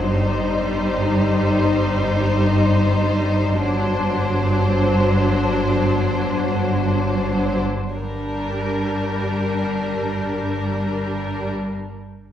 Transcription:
0.05 3.57 G1 soft
0.05 3.56 G2 soft
0.05 3.60 G3 soft
0.05 3.56 D#4 soft
0.05 3.56 C5 soft
3.61 7.63 G1 soft
3.61 7.62 G2 soft
3.61 7.62 F#3 soft
3.61 7.62 D4 soft
3.61 7.62 C5 soft
7.92 11.51 G1 soft
7.92 11.51 G2 soft
7.92 11.52 G3 soft
7.92 11.50 D4 soft
7.92 11.51 A#4 soft

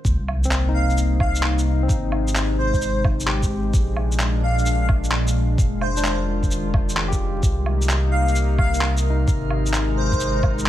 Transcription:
0.03 1.88 C2 medium
0.03 3.70 C3 medium
0.03 1.87 A#3 medium
0.03 3.70 D#4 medium
0.03 kick loud
0.03 sub drop medium
0.03 shaker medium
0.28 low woodblock medium
0.44 1.41 C4 medium
0.44 shaker medium
0.51 clap loud
0.51 shaker medium
0.69 1.64 D#4 medium
0.74 0.99 F5 medium
0.90 shaker soft
0.97 shaker medium
1.20 1.45 F5 loud
1.20 kick loud
1.20 low woodblock medium
1.35 shaker medium
1.43 clap loud
1.58 shaker medium
1.83 2.10 C4 medium
1.88 3.72 G#1 medium
1.88 7.39 G#3 medium
1.88 2.13 D#4 medium
1.88 kick loud
1.88 shaker medium
2.12 low woodblock medium
2.28 shaker medium
2.36 clap loud
2.36 shaker medium
2.58 3.04 C5 loud
2.74 kick medium
2.74 shaker soft
2.81 shaker medium
3.04 kick loud
3.04 low woodblock medium
3.20 shaker medium
3.26 3.93 G4 medium
3.26 clap loud
3.43 kick medium
3.43 shaker medium
3.73 5.57 A#1 medium
3.73 5.56 A#2 medium
3.73 5.56 D4 medium
3.73 kick loud
3.73 shaker medium
3.97 low woodblock medium
4.12 shaker medium
4.20 clap loud
4.20 shaker medium
4.43 4.66 F5 medium
4.58 shaker soft
4.66 4.76 F5 medium
4.66 shaker medium
4.82 4.87 F5 medium
4.89 kick loud
4.89 low woodblock medium
5.04 shaker medium
5.12 clap loud
5.27 shaker medium
5.58 7.41 F1 medium
5.58 7.41 D#3 medium
5.58 7.41 F4 medium
5.58 kick loud
5.58 shaker medium
5.81 6.20 C5 medium
5.81 low woodblock medium
5.97 6.92 D4 medium
5.97 shaker medium
6.05 clap loud
6.05 shaker medium
6.43 kick medium
6.43 shaker soft
6.51 shaker medium
6.74 kick loud
6.74 low woodblock soft
6.89 shaker medium
6.97 clap loud
7.08 7.62 G4 medium
7.12 kick medium
7.12 shaker medium
7.43 9.26 C2 medium
7.43 10.69 C3 medium
7.43 9.26 A#3 medium
7.43 9.26 D#4 medium
7.43 10.69 A#4 medium
7.43 kick loud
7.43 shaker medium
7.66 low woodblock soft
7.82 shaker medium
7.89 clap loud
7.89 shaker soft
8.11 8.36 F5 medium
8.28 shaker soft
8.35 shaker medium
8.58 8.83 F5 medium
8.58 kick loud
8.58 low woodblock medium
8.74 shaker medium
8.81 clap loud
8.97 shaker medium
9.10 9.48 D#4 medium
9.28 10.69 G#1 medium
9.28 10.69 G#3 medium
9.28 10.69 D#4 loud
9.28 kick loud
9.28 shaker medium
9.51 low woodblock medium
9.66 shaker medium
9.74 clap loud
9.74 shaker medium
9.97 10.43 C5 loud
10.12 kick medium
10.12 shaker soft
10.20 shaker soft
10.43 kick loud
10.43 low woodblock medium
10.59 shaker medium

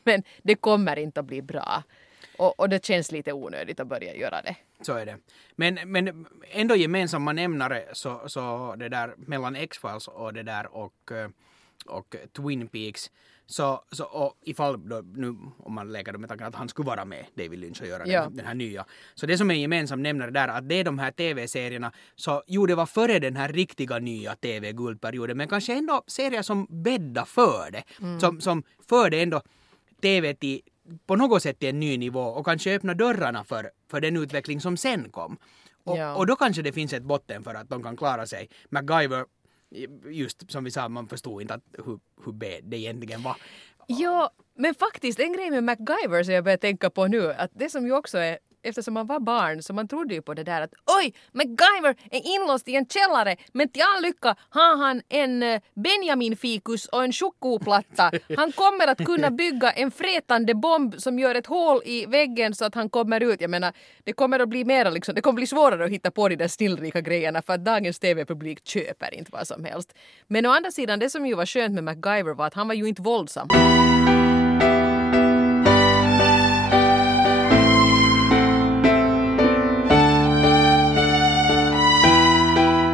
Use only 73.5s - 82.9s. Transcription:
73.50 75.61 E2 medium
73.50 75.61 E3 medium
73.50 73.96 B3 loud
73.50 73.96 G4 medium
73.50 73.96 E5 loud
73.50 74.31 B5 medium
74.06 74.49 B3 medium
74.06 74.49 G4 medium
74.06 74.49 G5 medium
74.60 75.02 B3 medium
74.60 75.03 G4 medium
74.60 75.03 E5 loud
75.13 75.55 B3 medium
75.13 75.55 G4 medium
75.13 75.56 E5 medium
75.65 77.47 G1 medium
75.65 77.47 G2 medium
75.65 76.08 B3 medium
75.65 76.08 G4 medium
75.65 76.08 D5 loud
75.65 76.02 B5 medium
76.06 76.68 A5 loud
76.19 76.62 B3 medium
76.19 76.61 G4 medium
76.19 76.62 D5 medium
76.71 77.14 B3 medium
76.71 77.15 G4 medium
76.71 77.15 D5 medium
76.71 77.47 G5 medium
77.24 77.51 B3 medium
77.24 77.51 G4 medium
77.24 77.51 D5 medium
77.50 79.59 A1 medium
77.50 79.59 A2 medium
77.50 78.15 C4 medium
77.50 78.15 A4 medium
77.50 78.16 E5 loud
77.50 78.57 C6 loud
78.31 78.74 C4 medium
78.31 78.74 A4 medium
78.31 78.74 F#5 medium
78.84 79.27 C4 medium
78.84 79.27 A4 medium
78.84 79.27 E5 loud
79.38 79.44 B3 medium
79.38 79.80 A4 medium
79.38 79.81 D5 medium
79.44 79.84 C4 medium
79.89 81.99 D2 medium
79.89 81.98 D3 medium
79.89 80.33 D4 medium
79.89 80.33 A4 medium
79.89 80.33 F#5 loud
79.89 80.26 A5 medium
80.29 80.92 G5 medium
80.43 80.86 D4 medium
80.43 80.86 A4 medium
80.43 80.86 D5 medium
80.96 81.39 D4 medium
80.96 81.39 A4 medium
80.96 81.72 F#5 medium
80.96 81.40 F#5 medium
81.49 81.92 D4 medium
81.49 81.92 A4 medium
81.49 81.93 F#5 medium
81.77 82.79 B5 loud
82.03 82.94 E2 medium
82.03 82.94 E3 medium
82.03 82.46 E4 medium
82.03 82.46 B4 medium
82.03 82.46 G5 loud
82.56 82.94 E4 medium
82.56 82.94 B4 medium
82.56 82.94 G5 medium

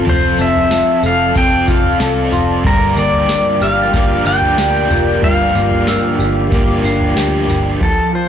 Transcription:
0.00 0.38 C4 medium
0.00 0.71 F4 medium
0.00 2.61 F4 medium
0.00 1.02 A4 medium
0.00 2.61 A4 medium
0.00 2.61 A5 medium
0.05 0.35 F1 loud
0.05 1.34 F3 medium
0.05 2.67 F3 medium
0.05 1.34 C4 medium
0.05 1.36 F4 medium
0.05 7.77 D5 medium
0.05 floor tom loud
0.09 1.36 A4 medium
0.09 0.41 C5 medium
0.39 0.82 F1 medium
0.39 1.34 C4 medium
0.39 1.07 E5 loud
0.39 tambourine medium
0.55 floor tom medium
0.71 1.67 F4 medium
0.71 2.26 A5 medium
0.71 snare loud
0.71 tambourine medium
1.03 1.32 F1 loud
1.03 1.99 A4 medium
1.03 1.38 F5 medium
1.03 tambourine medium
1.34 1.64 F1 loud
1.34 1.99 F3 medium
1.34 1.99 C4 medium
1.34 2.71 C4 medium
1.34 2.01 F4 medium
1.34 2.01 A4 medium
1.34 1.67 G5 loud
1.34 kick medium
1.34 floor tom medium
1.34 tambourine medium
1.68 1.96 F1 loud
1.68 2.31 F4 medium
1.68 1.99 F5 medium
1.68 kick loud
1.68 tambourine medium
1.84 floor tom medium
1.99 2.29 C2 loud
1.99 2.65 F3 medium
1.99 2.65 C4 medium
1.99 2.66 F4 medium
1.99 2.71 A4 medium
1.99 2.66 A4 medium
1.99 snare loud
1.99 tambourine medium
2.32 2.61 F1 medium
2.32 3.28 F4 medium
2.32 2.93 C6 medium
2.32 floor tom medium
2.32 tambourine medium
2.63 2.93 G1 loud
2.63 3.93 G2 medium
2.63 5.22 G2 medium
2.63 3.93 D3 medium
2.63 3.93 F3 medium
2.63 3.93 A#3 loud
2.63 3.94 D4 medium
2.63 7.77 F4 medium
2.63 7.77 A#4 medium
2.63 2.99 A#4 medium
2.63 7.77 G5 medium
2.63 kick loud
2.63 floor tom loud
2.68 3.95 G4 medium
2.96 3.39 G1 medium
2.96 3.92 A#3 medium
2.96 3.64 D5 loud
2.96 tambourine medium
3.13 floor tom medium
3.29 4.25 D4 medium
3.29 snare loud
3.29 tambourine loud
3.61 3.90 G1 medium
3.61 4.57 G4 medium
3.61 4.26 F5 loud
3.61 5.16 F6 medium
3.61 tambourine medium
3.82 5.35 A6 medium
3.93 4.22 G1 loud
3.93 4.57 F3 medium
3.93 5.54 A#3 medium
3.93 4.58 A#3 medium
3.93 4.59 D4 medium
3.93 4.59 G4 medium
3.93 kick medium
3.93 floor tom medium
3.93 tambourine medium
4.25 4.54 G1 loud
4.25 4.89 D4 medium
4.25 5.24 G5 loud
4.25 tambourine medium
4.42 floor tom medium
4.58 4.86 D2 medium
4.58 5.23 F3 medium
4.58 5.23 A#3 medium
4.58 5.24 D4 medium
4.58 6.18 G4 medium
4.58 5.24 G4 medium
4.58 snare loud
4.58 tambourine medium
4.91 5.19 F1 medium
4.91 5.86 D4 medium
4.91 floor tom medium
4.91 tambourine medium
5.21 5.51 G1 loud
5.21 6.51 G2 medium
5.21 7.81 G2 medium
5.21 6.52 D3 medium
5.21 6.51 F3 medium
5.21 6.51 A#3 medium
5.21 7.13 F5 medium
5.21 floor tom loud
5.26 6.52 D4 medium
5.26 6.53 G4 medium
5.55 5.97 G1 medium
5.55 6.51 A#3 medium
5.55 tambourine medium
5.71 floor tom medium
5.87 6.83 D4 medium
5.87 7.42 E6 medium
5.87 snare loud
5.87 tambourine medium
6.19 6.48 G1 medium
6.19 7.15 G4 medium
6.19 tambourine medium
6.51 6.80 G1 loud
6.51 7.16 F3 medium
6.51 7.87 A#3 medium
6.51 7.16 A#3 medium
6.51 7.17 D4 medium
6.51 7.18 G4 medium
6.51 kick medium
6.51 floor tom medium
6.51 tambourine medium
6.84 7.13 G1 loud
6.84 7.47 D4 medium
6.84 8.10 C7 medium
6.84 tambourine medium
7.00 floor tom medium
7.16 7.45 D2 medium
7.16 8.28 F3 medium
7.16 7.81 A#3 medium
7.16 7.82 D4 medium
7.16 7.87 G4 medium
7.16 7.82 G4 medium
7.16 snare loud
7.16 tambourine medium
7.48 7.77 G1 medium
7.48 7.87 D4 medium
7.48 floor tom medium
7.48 tambourine medium
7.81 8.28 F3 medium
7.81 8.28 C4 medium
7.81 8.28 F4 medium
7.81 8.15 A4 medium
7.81 8.28 A5 medium
7.81 kick medium
7.81 floor tom medium
8.13 8.28 F4 soft
8.13 8.28 C5 medium

